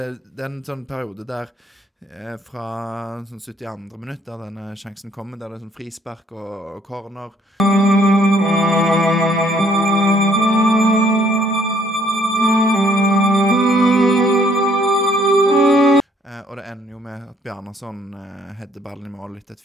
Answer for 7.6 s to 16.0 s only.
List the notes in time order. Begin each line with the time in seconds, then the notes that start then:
Already playing: G3 D6
8.41 E3
9.59 G3
10.37 A3
11.95 G4
12.37 A3
12.74 G3
13.51 B3
15.07 D#6
15.48 C#4